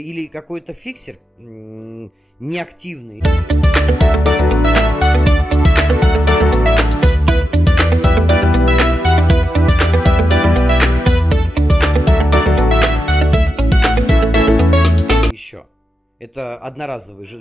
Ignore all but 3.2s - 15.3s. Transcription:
<<
  \new Staff \with { instrumentName = "Digital synth lead" } { \time 4/4 \key d \major \tempo 4 = 119 a'16 r8 d''8 r16 e''16 r16 d''16 r8 e''16 e''16 r16 fis''16 r16 | d''16 r8 e''8 r16 fis''16 r16 d''16 r8 e''16 r8 b'16 r16 | b'16 r8 d''8 r16 e''16 r16 d''16 r8 e''16 e''16 r16 fis''16 r16 | b'16 r8 d''8 r16 e''16 r16 d''16 r8 e''16 r8 b'16 r16 |
a'16 r8 d''8 r16 e''16 r16 d''16 r8 e''16 e''16 r16 fis''16 r16 | e''16 r8 fis''8 r16 e''16 r16 e''16 r8 cis''16 r8 a'16 r16 | }
  \new Staff \with { instrumentName = "Analog synth pad" } { \time 4/4 \key d \major <d d' fis' a'>1~ | <d d' fis' a'>1 | <e e' g' b'>1~ | <e e' g' b'>1 |
<d d' fis' a'>1 | <a cis' e'>1 | }
  \new Staff \with { instrumentName = "Grand piano" } { \time 4/4 \key d \major r4. <fis a d' fis' a'>16 r16 <fis a d' fis' a'>16 <fis a d' fis' b'>4~ <fis a d' fis' b'>16 r8 | r4. <fis a d' fis' a'>16 r16 <fis a d' fis' a'>16 <fis a d' fis' a'>4~ <fis a d' fis' a'>16 r8 | r4. <g b e' g' b'>16 r16 <g b e' g' b'>16 <g b e' g' b'>4~ <g b e' g' b'>16 r8 | r4. <g b e' g' b'>16 r16 <g b e' g' b'>16 <g b e' g' d''>4~ <g b e' g' d''>16 r8 |
r4. <fis a d' fis' a'>16 r16 <fis a d' fis' a'>16 <fis a d' fis' a'>4~ <fis a d' fis' a'>16 r8 | r4. <e a cis' e' a'>16 r16 <e a cis' e' a'>16 <e a cis' e' a'>4~ <e a cis' e' a'>16 r8 | }
  \new Staff \with { instrumentName = "Clean electric guitar" } { \time 4/4 \key d \major d'16 r16 d'16 r8 b16 r16 a16 r16 a16 b16 r16 a16 r8 b16 | d'16 r16 d'16 r8 b16 r16 a16 r16 a16 b16 r8. b16 r16 | e'16 r16 d'16 r8 b16 r16 a16 r16 g16 b16 r16 b16 r8 d'16 | e'16 r16 d'16 r8 b16 r16 a16 r16 g16 b16 r8. b16 r16 |
d'16 r16 d'16 r8 b16 r16 a16 r16 a16 b16 r16 b16 r8 d'16 | a16 r16 cis'16 r8 b16 r16 a16 r16 a16 b16 r8. b16 r16 | }
  \new Staff \with { instrumentName = "Sub bass" } { \clef bass \time 4/4 \key d \major e,8 d,16 d,8. d,8. d,16 a,,4 d,8~ | d,8 d,16 d,8. d,8. d,16 a,,4 d,8~ | d,8 e,16 e,8. e,8. e,16 b,,4 e,8~ | e,8 e,16 e,8. e,8. e,16 b,,4 e,8~ |
e,8 d,16 d,8. d,8. d,16 a,,4 d,8~ | d,8 a,,16 a,,8. a,,8. a,,16 e,4 a,,8 | }
  \new DrumStaff \with { instrumentName = "Drums" } \drummode { \time 4/4 <hh bd>8 hh16 <hh bd>16 <hc hh sn>8 <hh bd>8 hh8 hh8 <hc hh sn>8 hho8 | <hh bd>8 hh16 bd16 <hc hh sn>8 <hh bd>8 hh8 hh8 <hc hh sn>16 hh16 <hho bd>8 | <hh bd>8 hh16 <hh bd>16 <hc hh sn>8 <hh bd>8 hh8 hh8 <hc hh sn>8 hho8 | <hh bd>8 hh16 <hh bd>16 <hc hh sn>8 <hh bd>8 hh8 hh8 <hc hh sn>8 <hho bd>8 |
<hh bd>8 hh16 <hh bd>16 <hc hh sn>8 <hh bd>8 hh8 hh8 <hc hh sn>8 hho8 | <hh bd>8 hh16 bd16 <hc hh sn>8 <hh bd>8 hh8 hh8 <hh sn>16 hh16 <hho sn>16 sn16 | }
>>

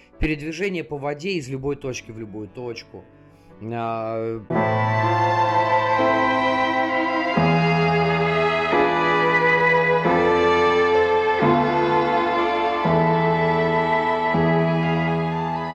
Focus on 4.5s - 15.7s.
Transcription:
<<
  \new Staff \with { instrumentName = "Violin" } { \time 6/8 \key a \minor \tempo 4. = 43 a''4. g''4 f''8~ | f''4 e''8 d''4 b'8 | d''4 c''8 b'4 d''8 | e''4.~ e''16 gis''16 f''16 gis''16 a''16 b''16 | }
  \new Staff \with { instrumentName = "Violin" } { \time 6/8 \key a \minor c''2. | gis'2. | a'2.~ | a'4. gis'4. | }
  \new Staff \with { instrumentName = "Cello" } { \time 6/8 \key a \minor e'8 f'8 e'2 | gis'4. b'4. | a'4. f'4. | e'2~ e'16 r8. | }
  \new Staff \with { instrumentName = "Grand piano" } { \time 6/8 \key a \minor a,4. <c' e' a'>4. | e,4. <d' f' gis'>4. | <f, c' f' a'>4. <d, b f' a'>4. | <e, b e' a'>4. <e, b e' gis'>4. | }
>>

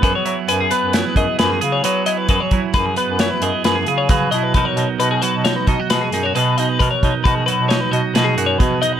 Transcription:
<<
  \new Staff \with { instrumentName = "Clean electric guitar" } { \time 5/4 \key b \major \tempo 4 = 133 b'16 cis''8 r16 b'16 gis'16 b'8 cis''16 b'16 dis''8 b'16 gis'8 cis''16 b'8 dis''16 b'16 | b'16 cis''8 r16 b'16 gis'16 b'8 cis''16 b'16 dis''8 b'16 gis'8 cis''16 b'8 dis''16 b'16 | b'16 cis''8 r16 b'16 gis'16 b'8 cis''16 b'16 dis''8 b'16 gis'8 cis''16 b'8 dis''16 b'16 | b'16 cis''8 r16 b'16 gis'16 b'8 cis''16 b'16 dis''8 b'16 gis'8 cis''16 b'8 dis''16 b'16 | }
  \new Staff \with { instrumentName = "Clean electric guitar" } { \time 5/4 \key b \major << { <b gis'>8 e'8 gis'4 e'8 gis'8 gis'8 gis'8 gis'8 e'8 | gis'8 e'8 gis'4 e'8 gis'8 gis'8 gis'8 gis'8 e'8 | <fis dis' fis' ais'>8 dis'8 fis'4 dis'8 dis'16 fis'16 gis'8 dis'16 fis'16 gis'8 dis'8 | ais'8 dis'8 fis'4 dis'8 fis'8 gis'8 fis'8 gis'8 dis'8 | } \\ { fis4. b2~ b8 fis4 | fis4. b2~ b8 fis4 | b,4. fis2~ fis8 b,4 | b,4. fis2~ fis8 b,4 | } >> }
  \new Staff \with { instrumentName = "Bass clarinet" } { \clef bass \time 5/4 \key b \major fis,16 r16 fis16 r16 fis,8 r16 fis,8 r16 fis,16 r16 fis,8 cis8 fis8 r8 | fis,16 r16 fis16 r16 fis,8 r16 fis,8 r16 fis,16 r16 fis,8 cis8 cis8 b,8 | b,16 r16 b,16 r16 b,8 r16 b,8 r16 b,16 r16 b,8 fis,8 b,8 b,16 r16 | b,16 r16 b,16 r16 b,8 r16 b,8 r16 b,16 r16 b,8 fis,8 b,8 r8 | }
  \new DrumStaff \with { instrumentName = "Drums" } \drummode { \time 5/4 <hh bd>8 hh8 hh8 hh8 <hh sn>8 <hh bd>8 <hh sn>8 hh8 hh8 hh8 | <hh bd>8 <hh bd>8 <hh bd sn>8 hh8 <hh sn>8 hh8 <hh sn>8 hh8 <hh bd sn>8 hh8 | <hh bd>8 hh8 hh8 hh8 <hh sn>8 <hh bd>8 <hh sn>8 <hh sn>8 hh8 hh8 | <hh bd>8 <hh bd>8 <hh bd>8 hh8 <hh sn>8 hh8 <hh sn>8 hh8 <hh bd>8 hh8 | }
>>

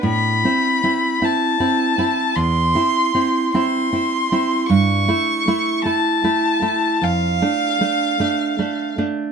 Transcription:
<<
  \new Staff \with { instrumentName = "Violin" } { \time 12/8 \key a \minor \tempo 4. = 51 b''4. a''4. c'''4. c'''4. | cis'''4. a''4. f''2~ f''8 r8 | }
  \new Staff \with { instrumentName = "Nylon-string guitar" } { \time 12/8 \key a \minor a,8 <c' e'>8 <c' e'>8 <c' e'>8 <c' e'>8 <c' e'>8 e,8 <c' e'>8 <c' e'>8 <c' e'>8 <c' e'>8 <c' e'>8 | g,8 <a e'>8 <a e'>8 <a e'>8 <a e'>8 <a e'>8 f,8 <a d'>8 <a d'>8 <a d'>8 <a d'>8 <a d'>8 | }
>>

